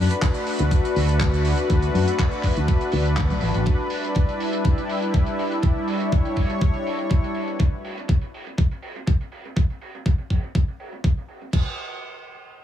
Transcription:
Already playing: analog synth pad A3 D4 F#4 B4
0.11 closed hi-hat
0.22 kick, clap, closed hi-hat
0.34 closed hi-hat
0.47 open hi-hat
0.59 fingered electric bass D2, closed hi-hat
0.71 kick, closed hi-hat
0.85 closed hi-hat
0.96 fingered electric bass D2, open hi-hat
1.09 closed hi-hat
1.20 kick, clap, closed hi-hat
1.34 closed hi-hat
1.45 open hi-hat
1.57 closed hi-hat
1.70 fingered electric bass D2, kick, closed hi-hat
1.82 closed hi-hat
1.94 fingered electric bass F#2, open hi-hat
2.08 closed hi-hat
2.19 kick, clap, closed hi-hat
2.31 closed hi-hat
2.43 kick, clap, open hi-hat
2.56 fingered electric bass D2, closed hi-hat
2.68 kick, closed hi-hat
2.81 closed hi-hat
2.92 fingered electric bass D2, open hi-hat
3.05 closed hi-hat
3.17 kick, clap, closed hi-hat
3.30 fingered electric bass B1, closed hi-hat
3.41 fingered electric bass A1, open hi-hat
3.54 fingered electric bass A1, closed hi-hat
3.66 analog synth pad G3 E4, kick, closed hi-hat
3.90 open hi-hat
4.05 closed hi-hat
4.15 kick, closed hi-hat
4.29 closed hi-hat
4.40 open hi-hat
4.53 closed hi-hat
4.64 kick, closed hi-hat
4.78 closed hi-hat
4.89 open hi-hat
5.02 closed hi-hat
5.14 kick, closed hi-hat
5.26 closed hi-hat
5.39 open hi-hat
5.52 closed hi-hat
5.62 analog synth pad C#5, kick, closed hi-hat
5.88 open hi-hat
6.00 closed hi-hat
6.12 kick, closed hi-hat
6.25 closed hi-hat
6.36 kick, open hi-hat
6.49 closed hi-hat
6.61 kick, closed hi-hat
6.74 closed hi-hat
6.86 open hi-hat
6.99 closed hi-hat
7.09 kick, closed hi-hat
7.24 closed hi-hat
7.35 open hi-hat
7.48 closed hi-hat
7.59 kick, closed hi-hat
7.85 open hi-hat
7.98 closed hi-hat
8.08 kick, closed hi-hat
8.21 closed hi-hat
8.34 open hi-hat
8.47 closed hi-hat
8.58 kick, closed hi-hat
8.71 closed hi-hat
8.82 open hi-hat
8.96 closed hi-hat
9.07 kick, closed hi-hat
9.21 closed hi-hat
9.32 open hi-hat
9.45 closed hi-hat
9.56 kick, closed hi-hat
9.70 closed hi-hat
9.81 open hi-hat
9.95 closed hi-hat
10.06 kick, closed hi-hat
10.18 closed hi-hat
10.30 kick, open hi-hat
10.44 closed hi-hat
10.55 kick, closed hi-hat
10.68 closed hi-hat
10.80 open hi-hat
10.92 closed hi-hat
11.04 kick, closed hi-hat
11.17 closed hi-hat
11.28 open hi-hat
11.42 closed hi-hat
11.53 kick, crash

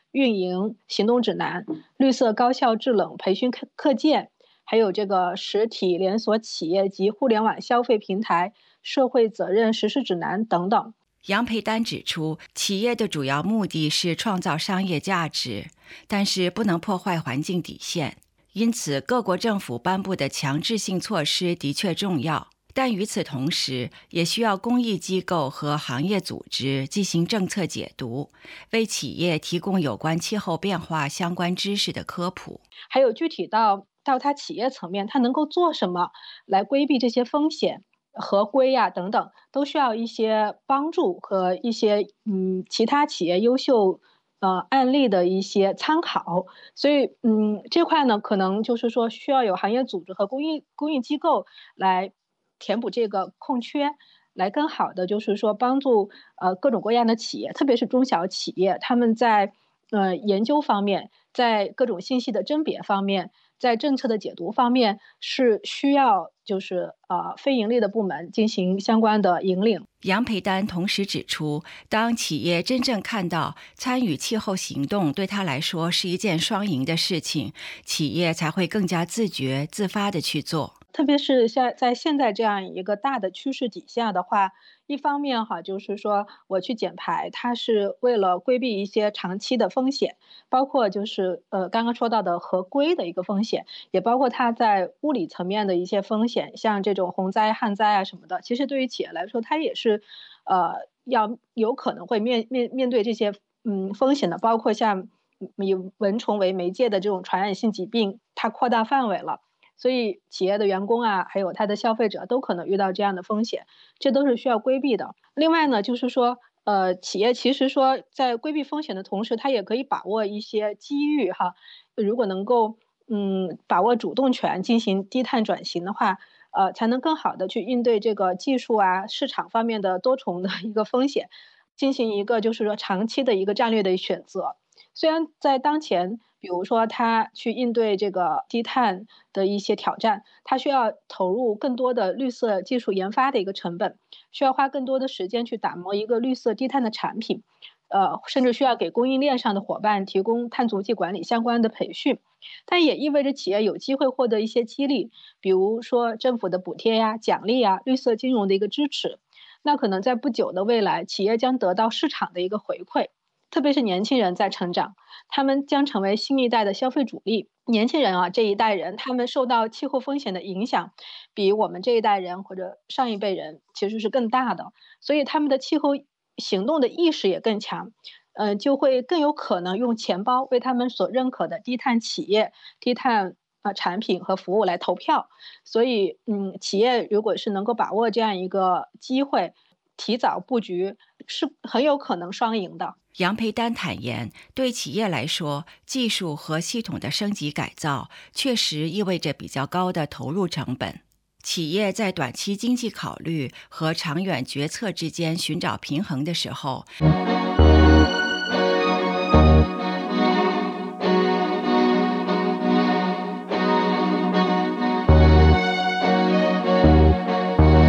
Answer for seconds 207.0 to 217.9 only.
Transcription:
Already playing: analog synth bass D#2, string section F#3 A#3 C#4 D#4 F#4
207.26 string section F#3 A#3 C#4 D#4 F#4
207.57 analog synth bass D#2, string section F#3 A#3 C#4 D#4 F#4, violin section F#6
208.50 string section F#3 A#3 C#4 D#4 F#4
208.81 violin section D#6
209.02 violin section C#6
209.13 violin section D#6
209.31 analog synth bass D#2, string section F#3 A#3 C#4 D#4 F#4
209.43 string section F#3 A#3 C#4 D#4 F#4
209.76 string section F#3 A#3 C#4 D#4 F#4
210.07 string section F#3 G#3 B3 D#4 F#4
211.00 string section F#3 G#3 B3 D#4 F#4
211.63 string section F#3 G#3 B3 D#4 F#4
212.26 string section F#3 G#3 B3 D#4 F#4
212.58 string section F#3 G#3 B3 D#4 F#4
213.51 string section F#3 G#3 B3 D#4 F#4
214.32 string section F#3 G#3 B3 D#4 F#4
214.45 string section F#3 G#3 B3 D#4 F#4
214.76 string section F#3 G#3 B3 D#4 F#4
215.07 analog synth bass D#2, string section F#3 A#3 C#4 D#4 F#4, violin section F#5
216.00 string section F#3 A#3 C#4 D#4 F#4
216.32 violin section D#5
216.63 string section F#3 A#3 C#4 D#4 F#4, violin section C#5
216.84 analog synth bass D#2
217.26 string section F#3 A#3 C#4 D#4 F#4
217.57 analog synth bass D#2, string section F#3 A#3 C#4 D#4 F#4, violin section F#5

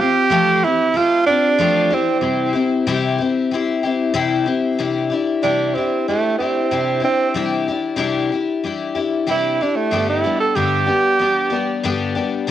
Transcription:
0.00 twelve-string acoustic guitar C4 F4 G4, tenor saxophone G4
0.30 twelve-string acoustic guitar F3 A3 C4 F4 G4
0.64 twelve-string acoustic guitar C4 G4, tenor saxophone E4
0.94 twelve-string acoustic guitar A3 C4 F4 G4, tenor saxophone F4
1.26 twelve-string acoustic guitar C4 F4 G4, tenor saxophone D4
1.58 twelve-string acoustic guitar F3 A3 C4 F4 G4
1.90 twelve-string acoustic guitar C4 E4 G4, tenor saxophone C4
2.21 twelve-string acoustic guitar C3 G3 C4 E4 G4
2.53 twelve-string acoustic guitar C4 E4 G4
2.87 twelve-string acoustic guitar C3 G3 C4 E4 G4
3.18 twelve-string acoustic guitar C4 E4 G4
3.51 twelve-string acoustic guitar G3 C4 E4 G4
3.83 twelve-string acoustic guitar C4 E4 G4
4.14 twelve-string acoustic guitar C3 G3 C4 E4 G4
4.46 twelve-string acoustic guitar C4 E4 G4
4.79 twelve-string acoustic guitar C3 G3 D4 E4 G4
5.10 twelve-string acoustic guitar D4 E4 G4
5.43 twelve-string acoustic guitar C3 G3 D4 E4 G4, tenor saxophone D4
5.74 tenor saxophone C4, twelve-string acoustic guitar E4 G4
5.79 twelve-string acoustic guitar D4
6.08 twelve-string acoustic guitar G3 D4 E4 G4, tenor saxophone A3
6.38 tenor saxophone C4, twelve-string acoustic guitar E4 G4
6.43 twelve-string acoustic guitar D4
6.71 twelve-string acoustic guitar C3 G3 D4 E4 G4
7.00 twelve-string acoustic guitar D4 E4 G4
7.04 tenor saxophone C4
7.34 twelve-string acoustic guitar C3 G3 D4 E4 G4
7.68 twelve-string acoustic guitar D4 E4 G4
7.96 twelve-string acoustic guitar C3 G3 D4 E4 G4
8.32 twelve-string acoustic guitar D4 E4 G4
8.63 twelve-string acoustic guitar G3 D4 E4 G4
8.95 twelve-string acoustic guitar D4 E4 G4
9.27 twelve-string acoustic guitar C3 G3 D4 E4 G4, tenor saxophone E4
9.61 tenor saxophone D4, twelve-string acoustic guitar D4 E4 G4
9.76 tenor saxophone A3
9.91 twelve-string acoustic guitar G2 D3 G3 B3 D4 G4
10.10 tenor saxophone E4
10.24 twelve-string acoustic guitar G3 B3 D4 G4
10.40 tenor saxophone A4
10.55 twelve-string acoustic guitar G2 D3 G3 B3 D4 G4, tenor saxophone G4
10.87 twelve-string acoustic guitar G3 B3 D4 G4
11.20 twelve-string acoustic guitar G3 B3 D4 G4
11.50 twelve-string acoustic guitar G3 B3 D4 G4
11.84 twelve-string acoustic guitar G2 D3 G3 B3 D4 G4
12.15 twelve-string acoustic guitar G3 B3 D4 G4
12.47 twelve-string acoustic guitar G2

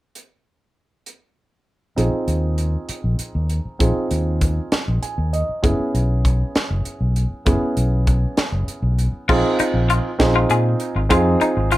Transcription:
0.15 closed hi-hat
1.06 closed hi-hat
1.96 fingered electric bass A#1, grand piano C4 D#4 F4 G#4, closed hi-hat
2.13 muted fingered electric bass stroke
2.28 fingered electric bass D#2, closed hi-hat
2.58 closed hi-hat
2.89 muted fingered electric bass stroke, closed hi-hat
3.04 fingered electric bass A#1
3.19 muted fingered electric bass stroke, closed hi-hat
3.35 fingered electric bass D#2
3.50 closed hi-hat
3.65 muted fingered electric bass stroke
3.79 fingered electric bass A#1, grand piano C4 D#4 F4 G#4, kick, closed hi-hat
3.96 muted fingered electric bass stroke
4.11 fingered electric bass D#2, closed hi-hat
4.41 kick, closed hi-hat
4.72 muted fingered electric bass stroke, snare, closed hi-hat
4.88 fingered electric bass A#1
5.02 grand piano G#5, muted fingered electric bass stroke, closed hi-hat
5.18 fingered electric bass D#2
5.33 grand piano D#5, closed hi-hat
5.49 muted fingered electric bass stroke
5.62 fingered electric bass F#1, grand piano B3 C#4 E4 G#4, kick, closed hi-hat
5.80 muted fingered electric bass stroke
5.94 fingered electric bass B1, closed hi-hat
6.25 kick, closed hi-hat
6.55 muted fingered electric bass stroke, snare, closed hi-hat
6.71 fingered electric bass F#1
6.85 muted fingered electric bass stroke, closed hi-hat
7.01 fingered electric bass B1
7.16 closed hi-hat
7.31 muted fingered electric bass stroke
7.46 fingered electric bass F#1, grand piano B3 C#4 E4 G#4, kick, closed hi-hat
7.62 muted fingered electric bass stroke
7.77 fingered electric bass B1, closed hi-hat
8.07 kick, closed hi-hat
8.37 muted fingered electric bass stroke, snare, closed hi-hat
8.52 fingered electric bass F#1
8.68 muted fingered electric bass stroke, closed hi-hat
8.82 fingered electric bass B1
8.99 closed hi-hat
9.13 muted fingered electric bass stroke
9.29 fingered electric bass A#1, grand piano C4 D#4 F4 G#4, clean electric guitar F4, kick, crash
9.59 clean electric guitar D#4, muted fingered electric bass stroke, closed hi-hat
9.74 fingered electric bass A#1
9.90 clean electric guitar F4, closed hi-hat
10.19 fingered electric bass A#1, grand piano C4 D#4 F4 G#4, kick, snare, closed hi-hat
10.36 clean electric guitar F4
10.50 fingered electric bass A#2, clean electric guitar G#4, closed hi-hat
10.80 closed hi-hat
10.96 fingered electric bass G#1
11.09 fingered electric bass F2, grand piano C4 D#4 F4 G#4, clean electric guitar F4, kick, closed hi-hat
11.41 clean electric guitar D#4, muted fingered electric bass stroke, closed hi-hat
11.57 fingered electric bass G#1
11.71 clean electric guitar F4, closed hi-hat

